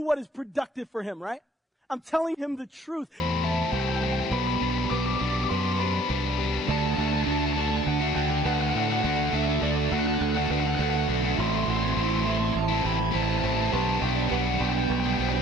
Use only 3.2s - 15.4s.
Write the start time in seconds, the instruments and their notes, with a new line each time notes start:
Already playing: fingered electric bass E2, distorted electric guitar A2 E3 A3 C4 E4, clean electric guitar A2 G3 A3 C5, ambient pad G4 C5 A5, felt piano C5, lead electric guitar B5
3.43 distorted electric guitar A2 E3 A3 C4 E4, clean electric guitar E4, felt piano E5, lead electric guitar A5
3.71 fingered electric bass C2, distorted electric guitar A2 E3 A3 C4 E4, clean electric guitar G3, felt piano C5, lead electric guitar G5
3.80 lead electric guitar G5
3.89 lead electric guitar G5
3.96 lead electric guitar G5
4.01 distorted electric guitar A2 E3 A3 C4 E4, clean electric guitar E4, lead electric guitar G5
4.13 lead electric guitar G5
4.20 lead electric guitar G5
4.30 fingered electric bass B1, distorted electric guitar B2 G3 B3 D4, clean electric guitar B3, felt piano B4, ambient pad D5 B5, lead electric guitar B5
4.40 lead electric guitar B5
4.47 lead electric guitar B5
4.56 lead electric guitar B5
4.60 fingered electric bass B1, distorted electric guitar B2 G3 B3 D4, clean electric guitar D4, lead electric guitar B5
4.70 lead electric guitar B5
4.78 lead electric guitar B5
4.86 distorted electric guitar B2, lead electric guitar B5
4.90 fingered electric bass B1, distorted electric guitar G3 B3 D4, clean electric guitar B3, felt piano B4, lead electric guitar D6
4.98 lead electric guitar D6
5.06 lead electric guitar D6
5.14 lead electric guitar D6
5.19 fingered electric bass B1, distorted electric guitar B2 G3 B3 D4, clean electric guitar D4, lead electric guitar D6
5.29 lead electric guitar D6
5.37 lead electric guitar D6
5.44 lead electric guitar D6
5.49 fingered electric bass F#2, distorted electric guitar B2 G3 B3 D4, clean electric guitar B4, felt piano B4, lead electric guitar C6
5.78 distorted electric guitar B2 G3 B3 D4, clean electric guitar G4, felt piano C5, lead electric guitar B5
6.08 fingered electric bass C2, distorted electric guitar B2 G3 B3 D4, clean electric guitar D4, felt piano B4
6.38 distorted electric guitar B2 G3 B3 D4, clean electric guitar G4
6.67 fingered electric bass D2, distorted electric guitar D3 A3 D4 F#4, ambient pad F#4 D5 A5, felt piano D5
6.71 lead electric guitar A5
6.78 lead electric guitar A5
6.86 lead electric guitar A5
6.94 fingered electric bass D2, distorted electric guitar D3 A3, felt piano E5, lead electric guitar A5
6.98 distorted electric guitar D4 F#4, lead electric guitar A5
7.08 overdriven electric guitar F#4, lead electric guitar A5
7.13 overdriven electric guitar A3 D4, lead electric guitar A5
7.23 fingered electric bass D2, distorted electric guitar D3 A3, lead electric guitar A5
7.28 distorted electric guitar D4 F#4, lead electric guitar A5
7.38 lead electric guitar A5
7.46 lead electric guitar A5
7.53 distorted electric guitar D3 A3, felt piano D5, lead electric guitar A5
7.57 distorted electric guitar D4 F#4
7.62 lead electric guitar A5
7.68 overdriven electric guitar D4 F#4, lead electric guitar A5, muted distorted electric guitar stroke
7.73 overdriven electric guitar A3
7.77 lead electric guitar A5
7.84 fingered electric bass D2, lead electric guitar A5
7.88 lead electric guitar F#5
7.99 distorted electric guitar A3 D4 F#4
8.14 fingered electric bass D2, distorted electric guitar D3 A3 D4 F#4, felt piano F#5, lead electric guitar G5
8.29 overdriven electric guitar A3 D4 F#4, muted distorted electric guitar stroke
8.43 fingered electric bass D2, distorted electric guitar D3 A3 D4 F#4, felt piano B4, lead electric guitar F#5
8.54 lead electric guitar F#5
8.59 overdriven electric guitar A3 D4 F#4, lead electric guitar F#5
8.70 distorted electric guitar D3, lead electric guitar F#5
8.74 fingered electric bass A2, distorted electric guitar A3 D4 F#4, lead electric guitar F#5
8.84 distorted electric guitar F#4, lead electric guitar F#5
8.89 distorted electric guitar A3 D4, lead electric guitar F#5
9.02 fingered electric bass D2, distorted electric guitar D3 A3 D4 F#4, felt piano A4, lead electric guitar F#5
9.31 fingered electric bass D2, distorted electric guitar D3 A3 D4 F#4, lead electric guitar E5
9.47 overdriven electric guitar A3 D4 F#4
9.61 fingered electric bass D2, distorted electric guitar D3 A3 D4 F#4, felt piano A4, lead electric guitar D5
9.90 fingered electric bass D2, distorted electric guitar D3 A3 D4 F#4, lead electric guitar F#5
10.00 lead electric guitar F#5
10.06 overdriven electric guitar A3 D4 F#4, lead electric guitar F#5, muted distorted electric guitar stroke
10.15 lead electric guitar F#5
10.21 fingered electric bass D2, felt piano A4, lead electric guitar F#5
10.29 lead electric guitar F#5
10.34 distorted electric guitar A3 D4 F#4, lead electric guitar F#5
10.46 distorted electric guitar D3, lead electric guitar F#5
10.50 fingered electric bass D2, distorted electric guitar A3 D4 F#4, felt piano B4, lead electric guitar F#5
10.60 lead electric guitar F#5
10.65 overdriven electric guitar A3 D4 F#4, lead electric guitar F#5, muted distorted electric guitar stroke
10.75 fingered electric bass D2, distorted electric guitar D3 A3, lead electric guitar F#5
10.80 distorted electric guitar D4 F#4, felt piano A4, lead electric guitar F#5
10.90 lead electric guitar F#5
10.94 overdriven electric guitar A3 D4 F#4, lead electric guitar F#5
11.08 fingered electric bass B1, distorted electric guitar D3 A3 D4 F#4
11.23 distorted electric guitar A3 D4 F#4
11.37 fingered electric bass A1, distorted electric guitar A2 E3 A3 C4 E4, ambient pad G4 C5 A5, felt piano E5, lead electric guitar C6
11.47 lead electric guitar C6
11.55 lead electric guitar C6
11.63 distorted electric guitar E3, lead electric guitar C6
11.67 fingered electric bass A1, distorted electric guitar A3 C4 E4, felt piano F#5, lead electric guitar C6
11.77 lead electric guitar C6
11.82 overdriven electric guitar A3 C4 E4, lead electric guitar C6
11.92 distorted electric guitar A2 E3, lead electric guitar C6
11.97 fingered electric bass A1, distorted electric guitar A3 C4 E4
12.01 lead electric guitar C6
12.08 lead electric guitar C6
12.15 lead electric guitar C6
12.22 distorted electric guitar E3 A3, felt piano E5, lead electric guitar C6
12.26 distorted electric guitar C4 E4, lead electric guitar C6
12.37 overdriven electric guitar E4, lead electric guitar C6, muted distorted electric guitar stroke
12.42 overdriven electric guitar A3 C4, lead electric guitar C6
12.53 fingered electric bass A1, lead electric guitar A5 C6
12.68 distorted electric guitar A3 C4 E4
12.82 fingered electric bass A1, distorted electric guitar E3 A3 C4 E4, felt piano G5, lead electric guitar B5
12.98 overdriven electric guitar A3 C4 E4, muted distorted electric guitar stroke
13.11 fingered electric bass A1, distorted electric guitar A2 E3 A3 C4 E4, felt piano C5, lead electric guitar A5
13.23 lead electric guitar A5
13.29 overdriven electric guitar A3 C4 E4, lead electric guitar A5
13.38 distorted electric guitar E3 A3, lead electric guitar A5
13.43 fingered electric bass A1, distorted electric guitar C4 E4, lead electric guitar A5
13.53 distorted electric guitar C4 E4, lead electric guitar A5
13.58 distorted electric guitar A3, lead electric guitar A5
13.71 fingered electric bass B1, distorted electric guitar B2 G3 B3 D4, felt piano B4, ambient pad D5 B5, lead electric guitar A5
14.00 fingered electric bass B1, distorted electric guitar B2 G3 B3 D4, lead electric guitar G5
14.16 overdriven electric guitar G3 B3 D4
14.29 fingered electric bass B1, distorted electric guitar B2 G3 B3 D4, felt piano B4, lead electric guitar F#5
14.58 fingered electric bass B1, distorted electric guitar B2 G3 B3 D4, lead electric guitar G5
14.69 lead electric guitar G5
14.74 overdriven electric guitar G3 B3 D4, muted distorted electric guitar stroke
14.78 lead electric guitar G5
14.84 lead electric guitar G5
14.90 fingered electric bass B1, felt piano B4, lead electric guitar G5
15.00 distorted electric guitar D4, lead electric guitar G5
15.05 distorted electric guitar G3 B3, lead electric guitar G5
15.14 distorted electric guitar B2, lead electric guitar G5
15.19 fingered electric bass B1, distorted electric guitar G3 B3 D4, felt piano C5, lead electric guitar G5
15.29 lead electric guitar G5
15.33 overdriven electric guitar G3 B3 D4, lead electric guitar G5, muted distorted electric guitar stroke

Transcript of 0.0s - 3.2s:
what is productive for him, right? I'm telling him the truth.